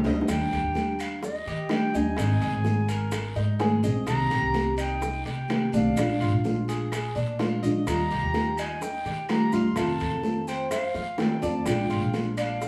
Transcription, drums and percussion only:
0.04 high bongo medium
0.04 high conga soft
0.04 low timbale medium
0.04 short guiro medium
0.21 low bongo medium
0.27 high bongo medium
0.27 high conga soft
0.27 high timbale medium
0.27 long guiro medium
0.27 claves medium
0.27 maracas medium
0.51 high bongo soft
0.51 high conga soft
0.51 high timbale medium
0.51 maracas soft
0.75 high bongo soft
0.75 high conga medium
0.75 high timbale medium
0.75 short guiro medium
0.75 maracas soft
0.99 high timbale medium
0.99 short guiro medium
0.99 claves medium
0.99 maracas medium
1.23 high bongo medium
1.23 high conga soft
1.23 long guiro medium
1.23 maracas medium
1.46 high bongo soft
1.46 high conga soft
1.46 high timbale medium
1.46 maracas soft
1.69 high bongo medium
1.69 low bongo medium
1.69 high conga medium
1.69 high timbale medium
1.69 short guiro medium
1.69 claves medium
1.69 maracas soft
1.94 high bongo soft
1.94 high conga medium
1.94 short guiro medium
1.94 maracas medium
2.17 high bongo medium
2.17 high conga soft
2.17 high timbale medium
2.17 long guiro medium
2.17 claves medium
2.17 maracas medium
2.41 high conga soft
2.41 high timbale medium
2.41 maracas soft
2.64 high bongo medium
2.64 high conga medium
2.64 short guiro medium
2.64 maracas soft
2.88 high bongo soft
2.88 high conga soft
2.88 high timbale medium
2.88 short guiro medium
2.88 maracas medium
3.11 high bongo medium
3.11 high conga soft
3.11 high timbale medium
3.11 long guiro medium
3.11 claves medium
3.11 maracas medium
3.36 high bongo soft
3.36 high conga soft
3.36 maracas soft
3.60 high bongo medium
3.60 low bongo medium
3.60 high conga medium
3.60 high timbale medium
3.60 short guiro medium
3.60 maracas soft
3.83 high bongo soft
3.83 short guiro medium
3.83 maracas medium
4.06 high bongo medium
4.06 high conga soft
4.06 high timbale medium
4.06 long guiro medium
4.06 claves medium
4.06 maracas medium
4.30 high bongo soft
4.30 high conga soft
4.30 high timbale medium
4.30 maracas soft
4.54 high bongo medium
4.54 high conga medium
4.54 high timbale medium
4.54 short guiro medium
4.54 maracas soft
4.77 high timbale medium
4.77 short guiro medium
4.77 claves medium
4.77 maracas medium
5.00 high bongo medium
5.00 high conga soft
5.00 long guiro medium
5.00 maracas medium
5.25 high bongo soft
5.25 high conga soft
5.25 high timbale medium
5.25 maracas soft
5.48 high bongo medium
5.48 low bongo medium
5.48 high conga medium
5.48 high timbale medium
5.48 short guiro medium
5.48 claves medium
5.48 maracas soft
5.72 high bongo soft
5.72 high conga medium
5.72 short guiro medium
5.72 maracas medium
5.96 high bongo medium
5.96 high timbale medium
5.96 long guiro medium
5.96 claves medium
5.96 maracas medium
6.21 high conga soft
6.21 high timbale medium
6.21 maracas soft
6.44 high bongo medium
6.44 high conga medium
6.44 short guiro medium
6.44 maracas soft
6.68 high bongo soft
6.68 high conga soft
6.68 high timbale medium
6.68 short guiro medium
6.68 maracas medium
6.92 high bongo medium
6.92 high conga soft
6.92 high timbale medium
6.92 long guiro medium
6.92 claves medium
6.92 maracas medium
7.16 high bongo soft
7.16 high conga soft
7.16 maracas soft
7.39 high bongo medium
7.39 low bongo medium
7.39 high conga medium
7.39 high timbale medium
7.39 short guiro medium
7.39 maracas soft
7.63 high bongo soft
7.63 low conga medium
7.63 short guiro medium
7.63 maracas medium
7.87 high bongo medium
7.87 high timbale medium
7.87 long guiro medium
7.87 claves medium
7.87 maracas medium
8.11 high bongo soft
8.11 high conga soft
8.11 high timbale medium
8.11 maracas soft
8.34 high bongo medium
8.34 high conga medium
8.34 high timbale medium
8.34 short guiro medium
8.34 maracas soft
8.57 high timbale medium
8.57 short guiro medium
8.57 claves medium
8.57 maracas medium
8.81 high bongo medium
8.81 high conga soft
8.81 long guiro medium
8.81 maracas medium
9.05 high bongo soft
9.05 high conga soft
9.05 high timbale medium
9.05 maracas soft
9.29 high bongo medium
9.29 low bongo medium
9.29 high conga medium
9.29 high timbale medium
9.29 short guiro medium
9.29 claves medium
9.29 maracas soft
9.52 high bongo soft
9.52 high conga medium
9.52 short guiro medium
9.52 maracas medium
9.76 high bongo medium
9.76 high conga soft
9.76 high timbale medium
9.76 long guiro medium
9.76 claves medium
9.76 maracas medium
10.00 high timbale medium
10.00 maracas soft
10.23 high bongo medium
10.23 high conga medium
10.23 short guiro medium
10.23 maracas soft
10.47 high bongo soft
10.47 high conga soft
10.47 high timbale medium
10.47 short guiro medium
10.47 maracas medium
10.71 high bongo medium
10.71 high conga soft
10.71 high timbale medium
10.71 long guiro medium
10.71 claves medium
10.71 maracas medium
10.94 high bongo soft
10.94 high conga soft
10.94 maracas soft
11.18 high bongo medium
11.18 low bongo medium
11.18 high conga medium
11.18 high timbale medium
11.18 low timbale medium
11.18 short guiro medium
11.18 maracas soft
11.42 high bongo soft
11.42 high conga soft
11.42 short guiro medium
11.42 maracas medium
11.66 high bongo medium
11.66 high timbale medium
11.66 long guiro medium
11.66 claves medium
11.66 maracas medium
11.89 high bongo soft
11.89 high conga soft
11.89 high timbale medium
11.89 maracas soft
12.13 high bongo medium
12.13 high conga medium
12.13 high timbale medium
12.13 short guiro medium
12.13 maracas soft
12.37 high timbale medium
12.37 short guiro medium
12.37 claves medium
12.37 maracas medium
12.60 high bongo medium
12.60 high conga soft
12.60 long guiro medium
12.60 maracas medium

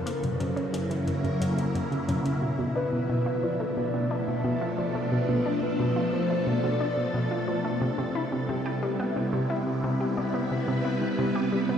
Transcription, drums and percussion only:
0.07 closed hi-hat medium
0.24 closed hi-hat soft
0.24 high tom medium
0.40 closed hi-hat soft
0.57 closed hi-hat soft
0.74 closed hi-hat medium
0.91 closed hi-hat soft
1.08 closed hi-hat soft
1.25 closed hi-hat soft
1.42 closed hi-hat medium
1.58 closed hi-hat soft
1.75 closed hi-hat soft
1.92 closed hi-hat soft
2.09 closed hi-hat medium
2.09 high tom soft
2.26 closed hi-hat soft

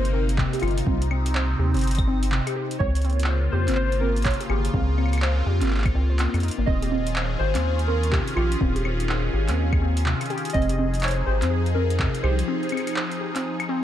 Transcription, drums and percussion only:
0.05 closed hi-hat soft
0.29 closed hi-hat medium
0.38 kick medium
0.38 clap loud
0.53 closed hi-hat medium
0.53 closed hi-hat soft
0.60 closed hi-hat soft
0.63 closed hi-hat soft
0.63 claves medium
0.68 closed hi-hat soft
0.71 closed hi-hat soft
0.78 closed hi-hat medium
0.87 kick loud
1.02 closed hi-hat medium
1.11 claves medium
1.26 closed hi-hat medium
1.35 clap loud
1.74 closed hi-hat soft
1.77 closed hi-hat soft
1.79 closed hi-hat soft
1.81 closed hi-hat soft
1.84 closed hi-hat soft
1.87 closed hi-hat medium
1.91 closed hi-hat medium
1.95 kick loud
1.95 closed hi-hat medium
1.95 claves medium
2.23 closed hi-hat medium
2.32 clap loud
2.47 closed hi-hat medium
2.47 claves soft
2.71 closed hi-hat medium
2.80 kick loud
2.95 closed hi-hat medium
2.95 closed hi-hat soft
3.02 closed hi-hat soft
3.05 closed hi-hat soft
3.10 closed hi-hat soft
3.13 closed hi-hat soft
3.20 closed hi-hat medium
3.24 clap loud
3.68 clap soft
3.68 closed hi-hat medium
3.70 clap soft
3.73 clap soft
3.75 clap medium
3.92 closed hi-hat soft
4.16 closed hi-hat soft
4.22 kick medium
4.22 clap loud
4.22 closed hi-hat soft
4.25 closed hi-hat soft
4.31 closed hi-hat medium
4.34 closed hi-hat medium
4.40 closed hi-hat medium
4.50 claves medium
4.65 closed hi-hat medium
4.74 kick loud
4.98 claves soft
5.06 claves soft
5.13 closed hi-hat medium
5.13 claves soft
5.18 claves medium
5.22 clap loud
5.61 clap soft
5.61 closed hi-hat medium
5.64 clap soft
5.66 clap soft
5.68 clap soft
5.71 clap soft
5.74 clap soft
5.78 clap medium
5.82 kick loud
5.82 clap medium
5.82 closed hi-hat soft
5.82 claves medium
6.19 clap loud
6.19 closed hi-hat medium
6.34 closed hi-hat soft
6.34 claves soft
6.40 closed hi-hat soft
6.43 closed hi-hat soft
6.48 closed hi-hat soft
6.51 closed hi-hat soft
6.67 kick loud
6.82 closed hi-hat medium
7.07 closed hi-hat medium
7.16 clap loud
7.55 clap medium
7.55 closed hi-hat medium
7.79 closed hi-hat soft
8.03 closed hi-hat medium
8.13 kick medium
8.13 clap loud
8.27 closed hi-hat medium
8.37 claves medium
8.52 closed hi-hat medium
8.61 kick loud
8.76 closed hi-hat medium
8.85 claves medium
9.00 closed hi-hat medium
9.09 clap loud
9.48 clap medium
9.48 closed hi-hat medium
9.73 kick loud
9.73 claves medium
9.97 closed hi-hat medium
10.06 clap loud
10.21 closed hi-hat medium
10.21 claves soft
10.26 closed hi-hat soft
10.30 closed hi-hat soft
10.38 closed hi-hat soft
10.45 closed hi-hat medium
10.50 closed hi-hat medium
10.54 kick loud
10.54 closed hi-hat soft
10.62 closed hi-hat soft
10.69 closed hi-hat medium
10.94 closed hi-hat soft
11.00 clap loud
11.00 closed hi-hat soft
11.03 closed hi-hat soft
11.08 closed hi-hat soft
11.11 closed hi-hat medium
11.42 clap medium
11.42 closed hi-hat medium
11.66 closed hi-hat soft
11.90 closed hi-hat medium
12.00 kick medium
12.00 clap loud
12.15 closed hi-hat medium
12.24 claves medium
12.39 closed hi-hat medium
12.63 closed hi-hat soft
12.69 closed hi-hat soft
12.69 claves medium
12.77 closed hi-hat soft
12.77 claves soft
12.80 claves soft
12.87 closed hi-hat medium
12.87 claves soft
12.93 clap loud
12.93 claves soft
13.11 closed hi-hat soft
13.36 clap medium
13.36 closed hi-hat medium
13.60 closed hi-hat soft
13.60 claves medium

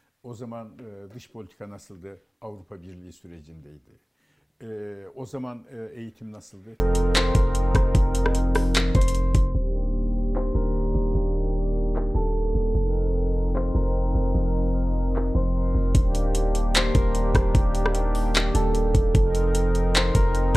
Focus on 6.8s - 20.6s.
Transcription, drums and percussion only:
6.95 closed hi-hat medium
7.15 clap loud
7.15 closed hi-hat medium
7.35 kick loud
7.35 closed hi-hat medium
7.55 closed hi-hat medium
7.75 kick loud
7.75 cross-stick loud
7.75 closed hi-hat medium
7.95 kick loud
7.95 closed hi-hat medium
8.15 closed hi-hat medium
8.26 cross-stick loud
8.35 closed hi-hat medium
8.55 cross-stick loud
8.55 open hi-hat medium
8.75 clap loud
8.75 closed hi-hat medium
8.95 kick loud
8.95 closed hi-hat soft
9.01 closed hi-hat medium
9.08 closed hi-hat medium
9.15 closed hi-hat medium
9.35 kick loud
9.35 closed hi-hat medium
10.36 clap loud
11.75 open hi-hat medium
11.96 clap loud
13.56 clap loud
14.95 open hi-hat medium
15.16 clap loud
15.95 kick loud
15.95 closed hi-hat medium
16.15 closed hi-hat medium
16.35 closed hi-hat medium
16.55 closed hi-hat medium
16.75 clap loud
16.75 closed hi-hat medium
16.95 kick loud
16.95 closed hi-hat medium
17.15 closed hi-hat medium
17.35 kick medium
17.35 cross-stick loud
17.35 closed hi-hat medium
17.55 kick loud
17.55 closed hi-hat medium
17.75 closed hi-hat medium
17.86 cross-stick loud
17.95 closed hi-hat medium
18.15 open hi-hat medium
18.35 clap loud
18.35 closed hi-hat medium
18.55 closed hi-hat medium
18.75 closed hi-hat medium
18.95 kick loud
18.95 closed hi-hat medium
19.15 kick loud
19.15 closed hi-hat medium
19.35 closed hi-hat medium
19.55 closed hi-hat medium
19.75 closed hi-hat medium
19.95 clap loud
19.95 closed hi-hat medium
20.15 kick loud
20.15 closed hi-hat medium
20.35 closed hi-hat medium

